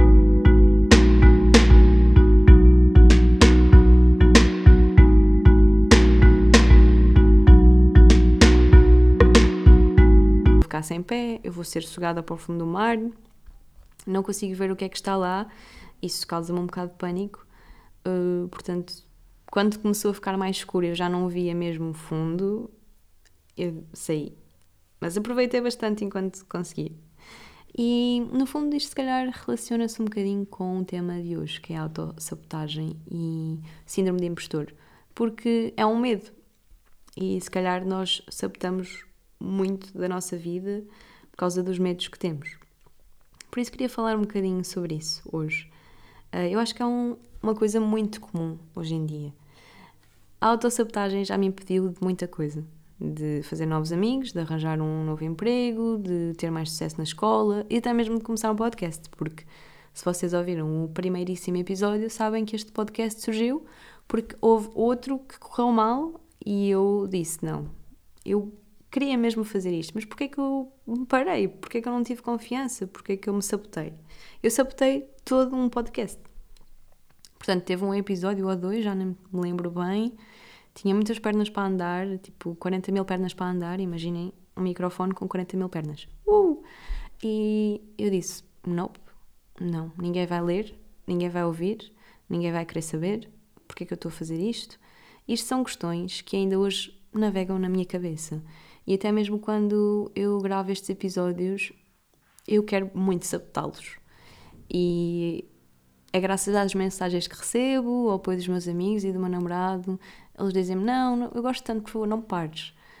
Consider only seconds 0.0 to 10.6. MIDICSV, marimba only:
0, 0, Header, 1, 2, 480
1, 0, Start_track
1, 0, Key_signature, 5, "minor"
1, 0, Tempo, 625000
1, 1902, Time_signature, 4, 2, 24, 8
1, 8156, End_track
2, 0, Start_track
2, 0, Title_t, "Marimba"
2, 0, Program_c, 0, 12
2, 0, Note_on_c, 0, 56, 87
2, 0, Note_on_c, 0, 59, 82
2, 0, Note_on_c, 0, 63, 81
2, 0, Note_on_c, 0, 66, 92
2, 317, Note_off_c, 0, 56, 0
2, 317, Note_off_c, 0, 59, 0
2, 318, Note_off_c, 0, 63, 0
2, 319, Note_off_c, 0, 66, 0
2, 344, Note_on_c, 0, 56, 76
2, 345, Note_on_c, 0, 59, 69
2, 347, Note_on_c, 0, 63, 71
2, 350, Note_on_c, 0, 66, 85
2, 461, Note_off_c, 0, 56, 0
2, 462, Note_off_c, 0, 59, 0
2, 462, Note_off_c, 0, 63, 0
2, 464, Note_off_c, 0, 66, 0
2, 697, Note_on_c, 0, 56, 76
2, 697, Note_on_c, 0, 59, 68
2, 698, Note_on_c, 0, 63, 67
2, 701, Note_on_c, 0, 66, 80
2, 828, Note_off_c, 0, 56, 0
2, 828, Note_off_c, 0, 59, 0
2, 829, Note_off_c, 0, 63, 0
2, 830, Note_off_c, 0, 66, 0
2, 938, Note_on_c, 0, 56, 87
2, 939, Note_on_c, 0, 59, 76
2, 941, Note_on_c, 0, 63, 77
2, 943, Note_on_c, 0, 66, 95
2, 1068, Note_off_c, 0, 56, 0
2, 1069, Note_off_c, 0, 59, 0
2, 1070, Note_off_c, 0, 63, 0
2, 1071, Note_off_c, 0, 66, 0
2, 1306, Note_on_c, 0, 56, 73
2, 1308, Note_on_c, 0, 59, 67
2, 1308, Note_on_c, 0, 63, 66
2, 1310, Note_on_c, 0, 66, 79
2, 1422, Note_off_c, 0, 56, 0
2, 1423, Note_off_c, 0, 59, 0
2, 1423, Note_off_c, 0, 63, 0
2, 1424, Note_off_c, 0, 66, 0
2, 1658, Note_on_c, 0, 56, 71
2, 1659, Note_on_c, 0, 59, 66
2, 1661, Note_on_c, 0, 63, 68
2, 1663, Note_on_c, 0, 66, 80
2, 1789, Note_off_c, 0, 56, 0
2, 1789, Note_off_c, 0, 59, 0
2, 1790, Note_off_c, 0, 63, 0
2, 1791, Note_off_c, 0, 66, 0
2, 1901, Note_on_c, 0, 54, 92
2, 1902, Note_on_c, 0, 59, 85
2, 1904, Note_on_c, 0, 63, 84
2, 1906, Note_on_c, 0, 66, 94
2, 2238, Note_off_c, 0, 54, 0
2, 2239, Note_off_c, 0, 59, 0
2, 2240, Note_off_c, 0, 63, 0
2, 2241, Note_off_c, 0, 66, 0
2, 2267, Note_on_c, 0, 54, 75
2, 2268, Note_on_c, 0, 59, 69
2, 2270, Note_on_c, 0, 63, 69
2, 2271, Note_on_c, 0, 66, 89
2, 2382, Note_off_c, 0, 54, 0
2, 2383, Note_off_c, 0, 59, 0
2, 2384, Note_off_c, 0, 63, 0
2, 2384, Note_off_c, 0, 66, 0
2, 2618, Note_on_c, 0, 54, 71
2, 2620, Note_on_c, 0, 59, 66
2, 2622, Note_on_c, 0, 63, 66
2, 2623, Note_on_c, 0, 66, 81
2, 2749, Note_off_c, 0, 54, 0
2, 2750, Note_off_c, 0, 59, 0
2, 2751, Note_off_c, 0, 63, 0
2, 2751, Note_off_c, 0, 66, 0
2, 2861, Note_on_c, 0, 54, 88
2, 2862, Note_on_c, 0, 59, 79
2, 2864, Note_on_c, 0, 63, 79
2, 2865, Note_on_c, 0, 66, 102
2, 2990, Note_off_c, 0, 54, 0
2, 2991, Note_off_c, 0, 59, 0
2, 2991, Note_off_c, 0, 63, 0
2, 2992, Note_off_c, 0, 66, 0
2, 3229, Note_on_c, 0, 54, 72
2, 3230, Note_on_c, 0, 59, 66
2, 3231, Note_on_c, 0, 63, 65
2, 3233, Note_on_c, 0, 66, 81
2, 3343, Note_off_c, 0, 54, 0
2, 3344, Note_off_c, 0, 59, 0
2, 3344, Note_off_c, 0, 63, 0
2, 3345, Note_off_c, 0, 66, 0
2, 3581, Note_on_c, 0, 54, 74
2, 3583, Note_on_c, 0, 59, 68
2, 3583, Note_on_c, 0, 63, 68
2, 3586, Note_on_c, 0, 66, 80
2, 3710, Note_off_c, 0, 54, 0
2, 3711, Note_off_c, 0, 59, 0
2, 3711, Note_off_c, 0, 63, 0
2, 3712, Note_off_c, 0, 66, 0
2, 3822, Note_on_c, 0, 56, 84
2, 3823, Note_on_c, 0, 59, 81
2, 3825, Note_on_c, 0, 63, 84
2, 3826, Note_on_c, 0, 66, 97
2, 4158, Note_off_c, 0, 56, 0
2, 4159, Note_off_c, 0, 59, 0
2, 4160, Note_off_c, 0, 63, 0
2, 4161, Note_off_c, 0, 66, 0
2, 4187, Note_on_c, 0, 56, 78
2, 4188, Note_on_c, 0, 59, 69
2, 4189, Note_on_c, 0, 63, 72
2, 4192, Note_on_c, 0, 66, 89
2, 4303, Note_off_c, 0, 56, 0
2, 4303, Note_off_c, 0, 59, 0
2, 4304, Note_off_c, 0, 63, 0
2, 4305, Note_off_c, 0, 66, 0
2, 4539, Note_on_c, 0, 56, 71
2, 4541, Note_on_c, 0, 59, 71
2, 4542, Note_on_c, 0, 63, 66
2, 4544, Note_on_c, 0, 66, 84
2, 4669, Note_off_c, 0, 56, 0
2, 4670, Note_off_c, 0, 59, 0
2, 4671, Note_off_c, 0, 63, 0
2, 4672, Note_off_c, 0, 66, 0
2, 4780, Note_on_c, 0, 56, 86
2, 4781, Note_on_c, 0, 59, 82
2, 4782, Note_on_c, 0, 63, 82
2, 4783, Note_on_c, 0, 66, 98
2, 4909, Note_off_c, 0, 56, 0
2, 4910, Note_off_c, 0, 59, 0
2, 4911, Note_off_c, 0, 63, 0
2, 4911, Note_off_c, 0, 66, 0
2, 5147, Note_on_c, 0, 56, 75
2, 5148, Note_on_c, 0, 59, 67
2, 5150, Note_on_c, 0, 63, 65
2, 5151, Note_on_c, 0, 66, 76
2, 5262, Note_off_c, 0, 56, 0
2, 5263, Note_off_c, 0, 59, 0
2, 5264, Note_off_c, 0, 63, 0
2, 5264, Note_off_c, 0, 66, 0
2, 5498, Note_on_c, 0, 56, 74
2, 5500, Note_on_c, 0, 59, 64
2, 5501, Note_on_c, 0, 63, 66
2, 5503, Note_on_c, 0, 66, 81
2, 5629, Note_off_c, 0, 56, 0
2, 5630, Note_off_c, 0, 59, 0
2, 5630, Note_off_c, 0, 63, 0
2, 5631, Note_off_c, 0, 66, 0
2, 5737, Note_on_c, 0, 54, 87
2, 5738, Note_on_c, 0, 59, 84
2, 5741, Note_on_c, 0, 63, 79
2, 5742, Note_on_c, 0, 66, 92
2, 6076, Note_off_c, 0, 54, 0
2, 6077, Note_off_c, 0, 59, 0
2, 6078, Note_off_c, 0, 63, 0
2, 6079, Note_off_c, 0, 66, 0
2, 6108, Note_on_c, 0, 54, 74
2, 6109, Note_on_c, 0, 59, 70
2, 6111, Note_on_c, 0, 63, 70
2, 6112, Note_on_c, 0, 66, 86
2, 6223, Note_off_c, 0, 54, 0
2, 6223, Note_off_c, 0, 59, 0
2, 6224, Note_off_c, 0, 63, 0
2, 6225, Note_off_c, 0, 66, 0
2, 6461, Note_on_c, 0, 54, 73
2, 6462, Note_on_c, 0, 59, 68
2, 6463, Note_on_c, 0, 63, 67
2, 6464, Note_on_c, 0, 66, 82
2, 6590, Note_off_c, 0, 54, 0
2, 6590, Note_off_c, 0, 59, 0
2, 6591, Note_off_c, 0, 63, 0
2, 6592, Note_off_c, 0, 66, 0
2, 6701, Note_on_c, 0, 54, 91
2, 6703, Note_on_c, 0, 59, 82
2, 6704, Note_on_c, 0, 63, 83
2, 6705, Note_on_c, 0, 66, 99
2, 6830, Note_off_c, 0, 54, 0
2, 6831, Note_off_c, 0, 59, 0
2, 6831, Note_off_c, 0, 63, 0
2, 6832, Note_off_c, 0, 66, 0
2, 7068, Note_on_c, 0, 54, 70
2, 7070, Note_on_c, 0, 59, 63
2, 7071, Note_on_c, 0, 63, 66
2, 7072, Note_on_c, 0, 66, 82
2, 7183, Note_off_c, 0, 54, 0
2, 7184, Note_off_c, 0, 59, 0
2, 7184, Note_off_c, 0, 63, 0
2, 7185, Note_off_c, 0, 66, 0
2, 7421, Note_on_c, 0, 54, 73
2, 7424, Note_on_c, 0, 59, 69
2, 7424, Note_on_c, 0, 63, 67
2, 7427, Note_on_c, 0, 66, 80
2, 7550, Note_off_c, 0, 54, 0
2, 7551, Note_off_c, 0, 59, 0
2, 7552, Note_off_c, 0, 63, 0
2, 7553, Note_off_c, 0, 66, 0
2, 7662, Note_on_c, 0, 56, 83
2, 7663, Note_on_c, 0, 59, 78
2, 7665, Note_on_c, 0, 63, 83
2, 7666, Note_on_c, 0, 66, 96
2, 7999, Note_off_c, 0, 56, 0
2, 7999, Note_off_c, 0, 59, 0
2, 8000, Note_off_c, 0, 63, 0
2, 8001, Note_off_c, 0, 66, 0
2, 8029, Note_on_c, 0, 56, 78
2, 8031, Note_on_c, 0, 59, 72
2, 8033, Note_on_c, 0, 63, 70
2, 8034, Note_on_c, 0, 66, 87
2, 8143, Note_off_c, 0, 56, 0
2, 8144, Note_off_c, 0, 59, 0
2, 8145, Note_off_c, 0, 63, 0
2, 8146, Note_off_c, 0, 66, 0
2, 8156, End_track
0, 0, End_of_file